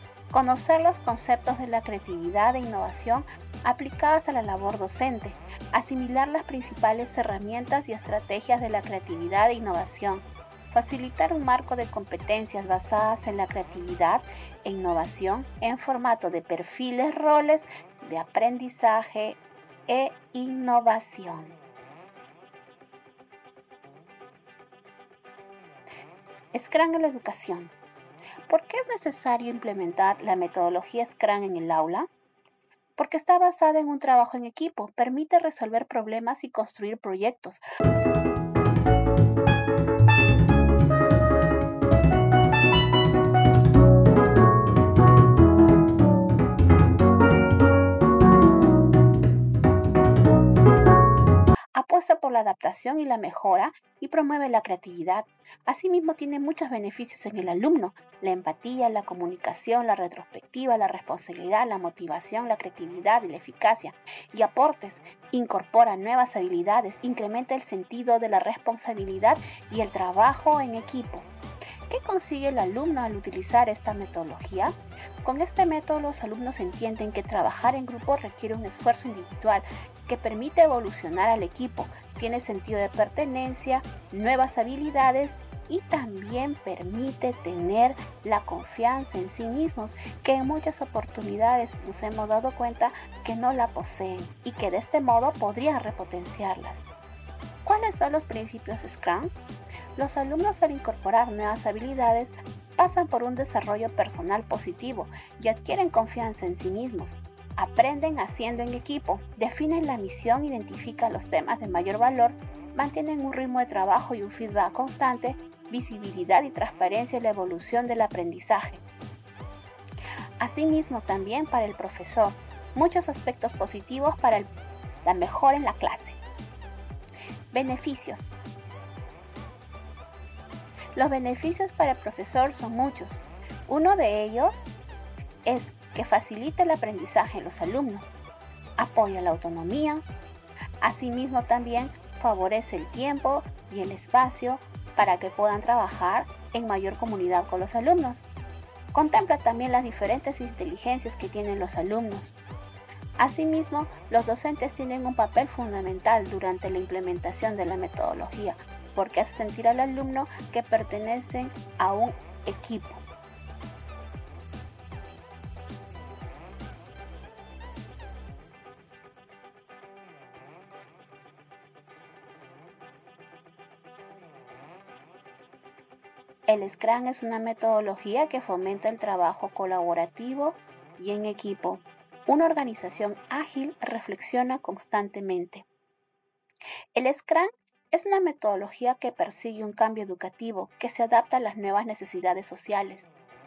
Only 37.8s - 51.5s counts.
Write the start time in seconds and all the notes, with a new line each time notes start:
Already playing: B3 E4 G#4
37.84 E2 E5, high conga, low conga
37.96 E5
38.03 B3 E4 G#4 E5
38.10 E5
38.15 high conga
38.25 B3 E4 G#4
38.36 E3
38.55 B3 E4 G#4, low conga
38.65 E2, low conga
38.76 high conga
38.86 A1 C#4 E4 A4 F#5
39.06 C#4 E4 A4
39.17 A2, high conga
39.37 C#4 E4 A4
39.47 A1 G#5, high conga, low conga
39.67 C#4 E4 A4
39.78 high conga
39.87 C#4 E4 A4
39.99 A2
40.08 A5
40.18 C#4 E4 G#4, low conga
40.28 C2, low conga
40.39 high conga
40.48 C#2 C#4 E4 G#4 G#5
40.68 C#4 E4 G#4
40.79 C#3, high conga
40.90 D#5
40.98 C#4 E4 G#4 D#5
41.05 D#5
41.09 C#2 D#5, high conga, low conga
41.20 D#5
41.27 C#4 E4 G#4 D#5
41.36 D#5
41.42 high conga
41.51 C#4 E4 G#4
41.61 C#3
41.82 C#4 E4 G#4, low conga
41.91 C#2 E5, low conga
42.03 high conga
42.11 B1 B3 D#4 F#4 F#5
42.32 B3 D#4 F#4 F#5
42.43 B2, high conga
42.52 A5
42.64 B3 D#4 F#4
42.72 B1 B5, high conga
42.93 B3 D#4 F#4 B5
43.05 high conga
43.14 B3 D#4 F#4
43.24 B2
43.34 F#5
43.45 B3 D#4 F#4, high conga, low conga
43.54 B1, low conga
43.65 high conga
43.74 B1 F#3 B3 C#4 D#4 F#4
44.05 B2 B3 D#4 A4, high conga
44.16 B3 G#4
44.25 B1
44.36 A3 F#4, low conga
44.67 low conga
44.76 F#2 B3 D#4 F#4, high conga
44.96 B2 B3 F#4, high conga
45.06 B3 D#4 F#4, high conga
45.17 high conga, low conga
45.37 E2 G#3 B3 E4 G#4
45.57 G#3 E4
45.68 E3 B3 E4 G#4, high conga
45.88 E2
45.99 F#3 D4, low conga
46.29 low conga
46.39 B1 B3 E4 G#4, high conga
46.59 F2, high conga
46.69 B3 E4 G#4, high conga
46.79 high conga, low conga
46.99 F#2 A#3 C#4 F#4
47.20 C#4 A#4
47.30 F#3 A#3 C#4 F#4, high conga
47.50 F#2
47.60 C#4 A#4, low conga
48.01 C#2 A#3 C#4 F#4, high conga
48.21 F#3 A#3 F#4, high conga
48.32 A#3 C#4 F#4, high conga
48.42 G#3 E4, high conga, low conga
48.62 B1 F#3 B3 D#4 F#4
48.93 B2 B3 D#4 F#4, high conga
49.14 B1
49.23 low conga
49.54 low conga
49.64 F#2 B3 D#4 F#4, high conga
49.84 C#2, high conga
49.95 B3 D#4 F#4, high conga
50.04 B1, low conga
50.16 low conga
50.25 B1 F#3 B3 D#4 A4
50.56 B2 B3 D#4 F#4, high conga
50.66 B3 G#4
50.77 B1
50.86 A3 F#4, low conga
51.17 low conga
51.26 F#2 B3 D#4 G#4, high conga
51.47 D#2 A3 F#4, high conga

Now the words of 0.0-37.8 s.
Conocer los conceptos de la creatividad e innovación aplicadas a la labor docente, asimilar las principales herramientas y estrategias de la creatividad e innovación, facilitar un marco de competencias basadas en la creatividad e innovación en formato de perfiles, roles de aprendizaje, e innovación. Scrum en la educación. ¿Por qué es necesario implementar la metodología Scrum en el aula? Porque está basada en un trabajo en equipo, permite resolver problemas y construir proyectos,